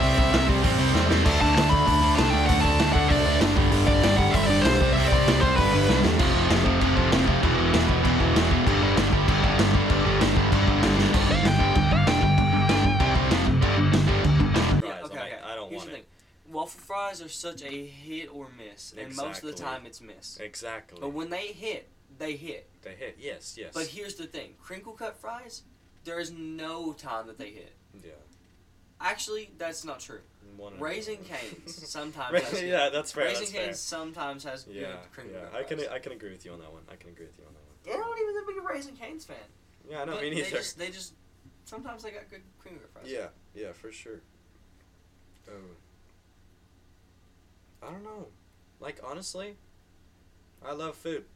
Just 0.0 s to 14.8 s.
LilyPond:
<<
  \new Staff \with { instrumentName = "Lead electric guitar" } { \time 4/4 \key g \major \tempo 4 = 194 e''4. r2 r8 | r8 a''8 a''8 b''4. a''8 g''8 | fis''8 a''4 fis''8 d''4 r4 | r8 d''4 fis''8 e''8 d''8 c''4 |
e''8 d''4 c''8 b'4. r8 | \key g \mixolydian r1 | r1 | r1 |
r1 | \key c \lydian r8 f''8 g''4. f''8 g''8 g''8~ | g''2~ g''8 r4. | r1 | }
  \new Staff \with { instrumentName = "Overdriven electric guitar" } { \clef bass \time 4/4 \key g \major <c g c'>8 <c g c'>8 <c g c'>8 <c g c'>8 <c g c'>8 <c g c'>8 <c g c'>8 <c g c'>8 | <d a d'>8 <d a d'>8 <d a d'>8 <d a d'>8 <d a d'>8 <d a d'>8 <d a d'>8 <d a d'>8 | <d a d'>8 <d a d'>8 <d a d'>8 <d a d'>8 <d a d'>8 <d a d'>8 <d a d'>8 <g, d g>8 | <g, d g>8 <g, d g>8 <g, d g>8 <g, d g>8 <g, d g>8 <g, d g>8 <g, d g>8 <c g c'>8 |
<c g c'>8 <c g c'>8 <c g c'>8 <c g c'>8 <g, d g>8 <g, d g>8 <g, d g>8 <g, d g>8 | \key g \mixolydian <f, c f>8 <f, c f>8 <f, c f>8 <f, c f>8 <f, c f>8 <f, c f>8 <f, c f>8 <f, c f>8 | <e, b, e>8 <e, b, e>8 <e, b, e>8 <e, b, e>8 <e, b, e>8 <e, b, e>8 <e, b, e>8 <e, b, e>8 | <g, d g>8 <g, d g>8 <g, d g>8 <g, d g>8 <g, d g>8 <g, d g>8 <g, d g>8 <g, d g>8 |
<g, d g>8 <g, d g>8 <g, d g>8 <g, d g>8 <g, d g>8 <g, d g>8 <g, d g>8 <g, d g>8 | \key c \lydian <g, d g>8 <g, d>8 <g, d>8 <g, d g>8 <g, d>8 <g, d>8 <g, d g>8 <g, d>8 | <g, d>8 <g, d>8 <g, d g>8 <g, d>8 <c g c'>8 <c g c'>8 <f, c f>8 <f, c>8 | <g, d g>8 <g, d>8 <g, d>8 <g, d g>8 <g, d>8 <g, d>8 <g, d g>8 <g, d>8 | }
  \new Staff \with { instrumentName = "Picked electric bass" } { \clef bass \time 4/4 \key g \major c,8 c,8 c,8 c,8 a,,8 c,8 e,8 e,8 | d,8 d,8 d,4 d,4 c,8 d,8 | d,8 d,8 d,8 d,8 c,8 d,8 fis,,8 g,,8 | g,,8 g,,8 g,,4 g,,4 b,,8 c,8 |
c,8 c,8 c,8 c,8 g,,8 g,,8 c,8 e,8 | \key g \mixolydian f,,8 f,,8 f,,8 f,,8 f,,8 f,,8 f,,4 | e,,8 e,,8 e,,8 e,,8 e,,8 e,,8 e,,4 | g,,8 g,,8 g,,8 g,,8 g,,8 g,,8 g,,4 |
g,,8 g,,8 g,,8 g,,8 g,,8 g,,8 g,,4 | \key c \lydian g,,8 g,,8 g,,4 d,8 g,,8 e,,8 g,,8 | g,,8 g,,8 g,,4 c,8 c,8 f,,8 fis,,8 | g,,8 g,,8 g,,4 d,8 g,,8 e,,8 g,,8 | }
  \new DrumStaff \with { instrumentName = "Drums" } \drummode { \time 4/4 hho8 bd8 <hho sn>8 bd8 <hho bd>4 sn8 sn8 | <cymc hho bd>8 bd8 <hho sn>8 bd8 <hho bd>4 <hho sn>4 | <hho bd>8 bd8 <hho sn>8 bd8 <hho bd>4 <hho sn>8 bd8 | hho8 bd8 <hho sn>8 bd8 <hho bd>4 <hho sn>8 bd8 |
hho8 bd8 <hho sn>8 bd8 <hho bd>4 sn8 sn8 | <cymc bd>4 <cymc sn>8 bd8 <cymc bd>8 bd8 <cymc sn>8 bd8 | <cymc bd>4 <cymc sn>8 bd8 <cymc bd>8 bd8 <cymc sn>8 bd8 | <cymc bd>4 <cymc sn>8 bd8 <cymc bd>8 bd8 <cymc sn>8 bd8 |
<cymc bd>4 <cymc sn>8 bd8 <cymc bd>8 bd8 <cymc sn>8 sn8 | <cymc bd>4 <cymc sn>8 bd8 <cymc bd>8 bd8 <cymc sn>8 bd8 | <cymc bd>4 <cymc sn>8 bd8 <cymc bd>8 bd8 <cymc sn>8 bd8 | <cymc bd>4 <cymc sn>8 bd8 <cymc bd>8 bd8 <cymc sn>8 bd8 | }
>>